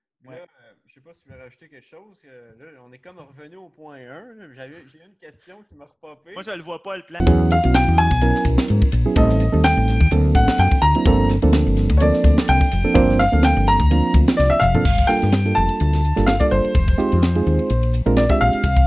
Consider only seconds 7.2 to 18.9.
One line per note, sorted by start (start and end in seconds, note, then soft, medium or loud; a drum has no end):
7.20 7.48 F#5 medium
7.27 7.58 E2 loud
7.27 7.55 F#3 medium
7.27 7.55 B3 medium
7.27 7.55 C#4 medium
7.27 7.56 E4 medium
7.27 7.56 G#4 loud
7.27 kick loud
7.27 hi-hat pedal medium
7.27 ride medium
7.50 7.75 F5 medium
7.50 hi-hat pedal medium
7.50 ride medium
7.63 7.85 B1 medium
7.63 8.10 F#3 medium
7.63 8.10 B3 medium
7.63 8.10 C#4 medium
7.63 8.11 E4 medium
7.63 8.11 F#4 medium
7.63 ride medium
7.74 7.98 G5 medium
7.74 snare loud
7.74 hi-hat pedal medium
7.74 ride medium
7.88 8.08 E2 medium
7.98 8.42 G#5 loud
7.98 hi-hat pedal medium
7.98 ride medium
8.11 8.31 B1 medium
8.11 kick medium
8.11 ride medium
8.21 8.88 F#3 medium
8.21 8.88 B3 medium
8.21 8.88 C#4 medium
8.21 8.88 E4 medium
8.21 8.88 A#4 medium
8.21 hi-hat pedal medium
8.21 ride medium
8.35 snare soft
8.44 8.57 B1 medium
8.44 kick medium
8.44 hi-hat pedal medium
8.44 ride medium
8.58 snare loud
8.68 8.81 G#2 medium
8.68 hi-hat pedal medium
8.68 ride medium
8.82 muted fretless electric bass stroke soft
8.82 kick medium
8.92 9.04 A#1 medium
8.92 hi-hat pedal medium
8.92 ride medium
9.06 9.14 F#3 medium
9.06 9.14 B3 medium
9.06 9.14 C#4 medium
9.06 9.15 E4 medium
9.06 9.15 G#4 medium
9.16 9.48 A1 loud
9.16 9.45 G3 medium
9.16 9.45 A3 medium
9.16 9.45 C4 medium
9.16 9.45 D#4 medium
9.16 9.45 A4 loud
9.16 9.61 D#5 medium
9.16 kick loud
9.16 hi-hat pedal medium
9.16 ride medium
9.29 snare soft
9.40 hi-hat pedal medium
9.40 ride medium
9.52 9.74 D#2 medium
9.52 9.99 G3 medium
9.52 9.99 A3 medium
9.52 10.00 C4 medium
9.52 10.00 D#4 medium
9.52 9.99 A4 medium
9.64 10.08 G5 loud
9.64 snare loud
9.64 hi-hat pedal medium
9.64 ride medium
9.77 9.97 A1 medium
9.88 snare soft
9.88 hi-hat pedal medium
9.88 ride medium
10.01 10.10 D#2 medium
10.01 kick medium
10.11 10.32 D2 loud
10.11 10.77 F#3 medium
10.11 10.77 A#3 medium
10.11 10.77 C4 medium
10.11 10.77 D4 medium
10.11 10.77 A4 medium
10.11 hi-hat pedal medium
10.11 ride medium
10.35 10.46 A1 medium
10.35 10.58 F#5 medium
10.35 kick medium
10.35 hi-hat pedal medium
10.35 ride medium
10.48 snare loud
10.48 ride medium
10.58 10.70 F#2 medium
10.58 10.82 G5 medium
10.58 hi-hat pedal medium
10.58 ride medium
10.71 kick medium
10.82 10.93 D2 medium
10.82 11.26 A#5 loud
10.82 hi-hat pedal medium
10.82 ride medium
10.95 11.04 F#3 medium
10.95 11.04 A#3 medium
10.95 11.04 C4 medium
10.95 11.04 D4 medium
10.95 11.04 E4 medium
10.95 ride medium
11.05 11.37 G1 loud
11.05 11.35 F3 medium
11.05 11.35 A#3 medium
11.05 11.35 C4 medium
11.05 11.35 D4 medium
11.05 11.35 A4 loud
11.05 kick loud
11.05 hi-hat pedal medium
11.05 ride medium
11.29 snare soft
11.29 hi-hat pedal medium
11.29 ride medium
11.42 11.63 D2 medium
11.42 11.89 F3 medium
11.42 11.89 A#3 medium
11.42 11.89 C4 medium
11.42 11.89 D4 medium
11.42 11.89 A4 medium
11.42 ride medium
11.53 snare loud
11.53 hi-hat pedal medium
11.53 ride medium
11.67 11.87 G1 medium
11.77 snare soft
11.77 hi-hat pedal medium
11.77 ride medium
11.90 12.10 D2 medium
11.90 kick medium
11.90 ride medium
11.97 12.67 A#3 medium
11.97 12.01 C#5 soft
11.97 hi-hat pedal medium
11.97 ride medium
12.01 12.67 F3 medium
12.01 12.67 C4 medium
12.01 12.67 D4 medium
12.01 12.67 A4 medium
12.01 12.45 D5 medium
12.13 snare soft
12.24 12.35 D2 medium
12.24 kick medium
12.24 hi-hat pedal medium
12.24 ride medium
12.38 snare loud
12.48 12.60 C2 medium
12.48 13.16 G5 medium
12.48 hi-hat pedal medium
12.48 ride medium
12.61 muted fretless electric bass stroke soft
12.61 kick medium
12.71 12.84 F1 medium
12.71 hi-hat pedal medium
12.71 ride medium
12.84 12.93 F3 medium
12.84 12.93 A#3 medium
12.84 12.93 C4 medium
12.84 12.93 D4 medium
12.84 12.93 A4 medium
12.94 13.26 G1 loud
12.94 13.23 F3 medium
12.94 13.23 A#3 medium
12.94 13.24 C4 medium
12.94 13.24 D4 medium
12.94 13.24 C5 loud
12.94 kick loud
12.94 hi-hat pedal medium
12.94 ride medium
13.09 snare soft
13.19 13.42 F5 medium
13.19 snare soft
13.19 hi-hat pedal medium
13.19 ride medium
13.32 13.53 D2 medium
13.32 13.79 F3 medium
13.32 13.79 A#3 medium
13.32 13.79 C4 medium
13.32 13.79 D4 medium
13.32 13.79 A4 medium
13.43 13.67 G5 medium
13.43 snare loud
13.43 hi-hat pedal medium
13.43 ride medium
13.57 13.76 G1 medium
13.67 14.11 A#5 loud
13.67 snare soft
13.67 hi-hat pedal medium
13.67 ride medium
13.80 14.00 D2 medium
13.80 kick medium
13.91 14.56 F3 medium
13.91 14.56 A#3 medium
13.91 14.57 C4 medium
13.91 14.57 D4 medium
13.91 14.57 F4 medium
13.91 hi-hat pedal medium
13.91 ride medium
14.14 14.25 D2 medium
14.14 kick medium
14.14 hi-hat pedal medium
14.14 ride medium
14.28 snare loud
14.28 ride medium
14.37 14.50 C2 medium
14.37 14.51 D5 medium
14.37 snare medium
14.37 hi-hat pedal medium
14.50 14.61 E5 medium
14.60 14.73 F1 medium
14.60 15.09 F5 loud
14.60 hi-hat pedal medium
14.60 mid tom medium
14.75 14.83 F3 medium
14.75 14.83 A#3 medium
14.75 14.83 C4 medium
14.75 14.83 D4 medium
14.75 14.83 A4 loud
14.75 floor tom medium
14.85 15.05 G1 medium
14.85 kick medium
14.85 crash medium
14.98 kick medium
14.98 ride medium
15.07 15.28 G3 medium
15.07 15.28 A#3 medium
15.07 15.28 D4 medium
15.07 15.28 F4 medium
15.07 15.28 A4 medium
15.07 15.57 G5 medium
15.07 muted fretless electric bass stroke soft
15.07 hi-hat pedal medium
15.22 15.52 G2 medium
15.22 snare soft
15.22 ride medium
15.32 15.39 A4 soft
15.32 snare loud
15.32 hi-hat pedal medium
15.32 ride medium
15.45 16.00 G3 medium
15.45 16.00 A#3 medium
15.45 16.01 D4 medium
15.45 16.01 F4 medium
15.45 16.01 A4 medium
15.45 ride medium
15.55 15.68 F1 medium
15.55 16.29 A5 loud
15.55 hi-hat pedal medium
15.69 ride medium
15.80 16.12 D2 medium
15.80 hi-hat pedal medium
15.80 ride medium
15.93 snare soft
15.93 ride medium
16.03 hi-hat pedal medium
16.16 16.38 G1 medium
16.16 16.35 G3 medium
16.16 16.35 A#3 medium
16.16 16.35 D4 medium
16.16 16.35 F4 medium
16.16 16.35 A4 medium
16.16 snare soft
16.16 ride medium
16.27 16.39 F5 medium
16.27 snare loud
16.27 hi-hat pedal medium
16.27 ride medium
16.40 16.75 G3 medium
16.40 16.75 A#3 medium
16.40 16.75 D4 medium
16.40 16.75 F4 medium
16.40 16.75 A4 medium
16.40 16.45 D5 medium
16.40 kick medium
16.40 ride medium
16.51 16.63 G1 medium
16.51 17.90 C5 medium
16.51 hi-hat pedal medium
16.64 ride medium
16.75 16.95 F1 medium
16.75 kick loud
16.75 hi-hat pedal medium
16.75 ride medium
16.88 kick medium
16.88 ride medium
16.98 17.17 G#3 medium
16.98 17.18 C4 medium
16.98 17.17 D#4 medium
16.98 17.17 F4 medium
16.98 17.18 G4 medium
16.98 muted fretless electric bass stroke soft
16.98 hi-hat pedal medium
17.12 17.41 F2 medium
17.12 ride medium
17.22 snare loud
17.22 hi-hat pedal medium
17.22 ride medium
17.35 17.70 G#3 medium
17.35 17.70 C4 medium
17.35 17.70 D#4 medium
17.35 17.70 F4 medium
17.35 17.70 G#4 medium
17.35 ride medium
17.46 17.57 D#2 medium
17.46 hi-hat pedal medium
17.59 ride soft
17.70 18.01 A#1 medium
17.70 hi-hat pedal medium
17.70 ride medium
17.83 ride medium
17.93 hi-hat pedal medium
18.06 18.26 A#1 medium
18.06 18.24 G#3 medium
18.06 18.24 C4 medium
18.06 18.24 D4 medium
18.06 18.25 F4 medium
18.06 18.25 A#4 medium
18.06 ride soft
18.16 18.30 D5 medium
18.16 snare medium
18.16 hi-hat pedal medium
18.16 ride medium
18.29 18.64 G#3 medium
18.29 18.64 C4 medium
18.29 18.64 D4 medium
18.29 18.64 F4 medium
18.29 18.65 G4 medium
18.29 18.35 E5 medium
18.29 kick medium
18.29 ride medium
18.40 18.52 A#1 medium
18.40 18.86 F5 loud
18.40 hi-hat pedal medium
18.53 muted fretless electric bass stroke soft
18.53 ride medium
18.63 18.84 C2 medium
18.63 kick loud
18.63 hi-hat pedal medium
18.63 ride medium
18.76 kick medium
18.76 ride medium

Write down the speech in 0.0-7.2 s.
Là, euh, je ne sais pas si tu veux rajouter quelque chose. Euh, là, on est comme revenu au point 1. J'ai une question qui m'a repopé. Moi, je ne le vois pas le plan.